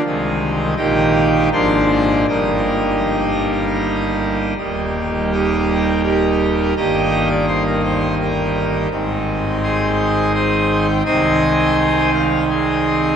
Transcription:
X:1
M:3/4
L:1/16
Q:1/4=83
K:Eb
V:1 name="Pipe organ"
z4 G4 c4 | B8- B2 z2 | z4 [EGB]4 [EGB]4 | [GBe]3 d c B c2 [EGB]4 |
z4 [Ace]4 [Ace]3 g | [cea]6 f2 [Ace]4 |]
V:2 name="Pipe organ" clef=bass
[C,,C,E,A,E]4 [B,,,B,,E,B,E]4 [A,,,A,,F,B,D]4 | [G,,,G,,G,B,E]12 | [E,,,E,,G,B,E]12 | [G,,,G,,E,B,E]12 |
[A,,,A,,E,CE]12 | [C,,C,E,CE]12 |]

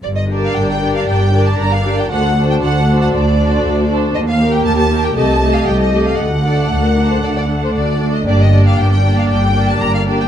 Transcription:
X:1
M:4/4
L:1/16
Q:1/4=116
K:Gm
V:1 name="Violin section"
d e2 f g g2 f g3 a b f2 g | ^f3 g f3 f d6 z2 | e f2 g a a2 g a3 f g e2 f | ^f12- f2 z2 |
d e2 f g g2 f g3 a b f2 g |]
V:2 name="Violin section"
z2 [Bd]4 [Bd]4 [Bd]4 [Bd]2 | [Ac]2 [Ac]4 [Ac]4 [Ac]4 [Ac]2 | z2 [GB]4 [GB]2 [Ae]2 [Ae]4 [Ae]2 | z2 [Ad]2 A B2 c d d2 c d3 e |
[Gd]2 [Gd]4 [Gd]4 [Gd]4 [Gd]2 |]
V:3 name="Viola section"
z2 [DG]4 [DG]4 [DG]4 [DG]2 | [D^F]2 [DF]4 [DF]4 [DF]4 [DF]2 | z2 [B,G]4 [B,G]2 [A,G]2 [A,G]4 [A,G]2 | z2 [A,D]4 [A,D]4 [A,D]4 [A,D]2 |
[B,D]2 [B,D]4 [B,D]4 [B,D]4 [B,D]2 |]
V:4 name="Cello section" clef=bass
G,,4 G,,4 G,,4 G,,4 | D,,4 D,,4 D,,4 D,,4 | E,,4 E,,4 C,,4 C,,4 | D,,4 D,,4 D,,4 D,,4 |
G,,4 G,,4 G,,4 G,,4 |]
V:5 name="Double bass section" clef=bass
G,,,4 G,,,4 G,,,4 G,,,4 | D,,4 D,,4 D,,4 D,,4 | E,,4 E,,4 C,,4 C,,4 | D,,4 D,,4 D,,4 D,,4 |
G,,,4 G,,,4 G,,,4 G,,,4 |]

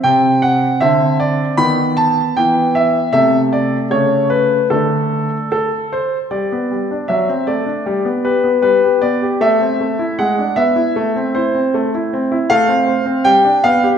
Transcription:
X:1
M:2/4
L:1/16
Q:1/4=77
K:Ador
V:1 name="Grand piano"
g2 f2 e2 d2 | b2 a2 g2 e2 | e2 d2 ^c2 B2 | A4 A2 c2 |
d4 e2 d2- | d2 B2 B2 d2 | e4 f2 e2- | e2 c2 z4 |
[K:Flyd] f4 g2 f2 |]
V:2 name="Grand piano"
[C,C]4 [D,C]4 | [^D,B,]4 [E,B,]4 | [C,A,]4 [^C,A,]4 | [D,A,D]4 z4 |
G, B, G, D F, C A, D | G, B, G B, G, G B, G | A, C A, E ^G, D B, E | A, C E C A, E C E |
[K:Flyd] A, C c C G, D B, G |]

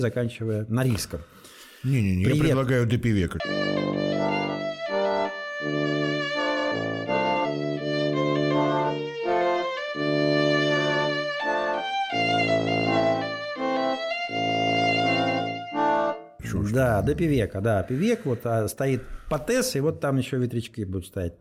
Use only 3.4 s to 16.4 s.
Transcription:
X:1
M:3/4
L:1/16
Q:1/4=83
K:Dm
V:1 name="Violin"
d2 c d e f e2 d e d2- | d8 f2 e2 | d2 c d c2 B2 A c2 d | d8 a2 g2 |
f2 e f e2 d2 c e2 f | f8- f2 z2 |]
V:2 name="Accordion"
z4 [G,B,D]2 z2 [G,B,D]2 z2 | z4 [F,A,D]2 z2 [F,A,D]2 z2 | z4 [F,A,D]2 z2 [F,A,F]2 z2 | z4 [F,A,D]2 z2 [F,A,D]2 z2 |
z4 [E,A,C]2 z2 [E,A,C]2 z2 | z4 [E,A,C]2 z2 [E,A,D]2 z2 |]
V:3 name="Tuba" clef=bass
G,,,12 | D,,6 A,,,2 C,,2 D,,2 | D,,12 | D,,12 |
A,,,12 | A,,,12 |]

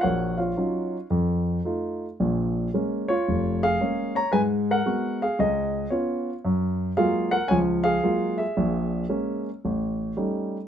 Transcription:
X:1
M:4/4
L:1/16
Q:"Swing" 1/4=113
K:Bbphr
V:1 name="Grand piano"
[GBdg]2 [Fdf]8 z6 | z6 [Fd]4 [Af]4 [db]2 | [ca]2 [Bg]4 [Af]2 [Ae]4 [Fd]3 z | z4 [Af]2 [Bg]2 [da]2 [Af]4 [A_f]2- |
[A_f]6 z8 z2 |]
V:2 name="Grand piano" clef=bass
B,,,4 [G,DEF]2 z2 F,,4 [=A,EF]2 z2 | [B,,,B,,]4 [A,B,D]2 z2 F,,,4 [A,B,D]2 z2 | [A,,A,]4 [A,CG]2 z2 D,,4 [CD]2 z2 | G,,4 [G,A,B,F]2 z2 [D,,F,]4 [G,A,B,F]2 z2 |
[B,,,B,,]4 [A,B,D]2 z2 =A,,,4 [=G,=A,^C^D]2 z2 |]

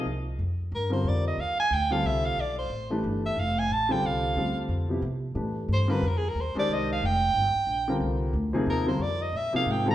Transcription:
X:1
M:3/4
L:1/8
Q:"Swing" 1/4=181
K:Gphr
V:1 name="Soprano saxophone"
z4 B c | d e f a g f | =e f d c2 z | z =e f a =a g |
f4 z2 | z4 c =B | (3B A B c d e f | g6 |
z4 B c | d e =e f g b |]
V:2 name="Upright piano"
z4 z [D,G,CFB]- | [D,G,CFB]2 z3 [D,G,CF=A]- | [D,G,CF=A]2 z3 [=E,=A,DG=B]- | [=E,=A,DG=B]2 z3 [D,G,CF=A]- |
[D,G,CF=A]2 [D,G,CFA]3 [C,F,=B,=EG] | z2 [=E,=A,DG=B]3 [D,G,CF_B] | z3 [E,A,DGc]3 | z4 z [D,G,CFB]- |
[D,G,CFB]2 z [C,F,B,EA]2 [D,G,CFB] | z3 [C,F,B,EA]2 [D,G,CF=A] |]
V:3 name="Upright bass" clef=bass
C,,2 F,,2 G,,2 | F,,2 E,, z D,,2 | C,,2 =B,,,2 =A,,,2 | G,,,2 F,,,2 =A,,,2 |
C,,2 D,,2 F,,2 | C,2 =A,,2 G,,2 | F,,2 E,, z C,,2 | F,,,2 G,,, z B,,,2 |
C,,2 D,,2 E,,2 | F,,2 B,, z A,,2 |]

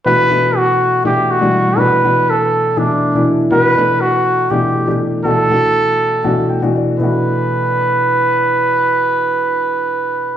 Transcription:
X:1
M:7/8
L:1/16
Q:1/4=121
K:G
V:1 name="Trumpet"
B4 F4 G2 F4 | B4 A4 D4 z2 | B4 F4 G4 z2 | A12 z2 |
B12- B2- | B12- B2 |]
V:2 name="Grand piano"
z12 z2 | z12 z2 | z12 z2 | z8 z2 g2 d2 |
z12 z2 | z12 z2 |]
V:3 name="Grand piano"
[B,,E,A,DF]2 [B,,E,A,DF]6 [B,,E,A,DE]3 [B,,E,G,A,D]3 | [B,,E,A,DF]2 [B,,E,A,DF]6 [B,,E,A,DE]3 [B,,E,A,DE]3 | [B,,E,A,DF]2 [B,,E,A,DA]6 [B,,E,A,DG]3 [B,,E,A,DG]3 | [B,,E,A,DF]2 [B,,E,A,DF]6 [B,,E,A,DF]3 [B,,E,A,DF]3 |
[B,,E,A,DF]12- [B,,E,A,DF]2- | [B,,E,A,DF]12- [B,,E,A,DF]2 |]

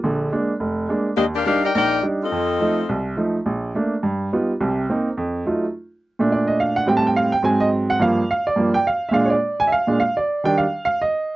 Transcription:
X:1
M:4/4
L:1/8
Q:"Swing" 1/4=211
K:Bb
V:1 name="Saxophone section"
z8 | [B,DGe] [DGBf] [DGBf] [EBdg] [EBdg]2 z [CFAe]- | [CFAe]4- [CFAe] z3 | z8 |
z8 | z8 | z8 | z8 |
z8 | z8 |]
V:2 name="Upright piano"
z8 | z8 | z8 | z8 |
z8 | z4 d e f _g | (3g a g f g _a e z _g | f2 f d2 g f2 |
[=ef] [_d=d]2 _a [ef]2 f d- | d g f2 f e3 |]
V:3 name="Upright piano" clef=bass
[B,,,D,]2 [_A,B,D] z F,,,2 [A,B,D] z | E,,2 [G,DE] z B,,,2 [G,DE] z | F,,2 [F,A,E] z C,,2 [F,A,E] z | B,,,2 [A,B,D] z G,,2 [G,=B,^DF] z |
[C,,C,]2 [B,CE] z F,,2 [_G,A,EF] z | z3 [B,,A,D]4- [B,,A,D] | [A,,G,C]3 z [_A,,_G,C]4 | [G,,F,B,] z3 [G,,F,B,] z3 |
[B,,_A,D] z4 [B,,A,D] z2 | z [E,G,D] z6 |]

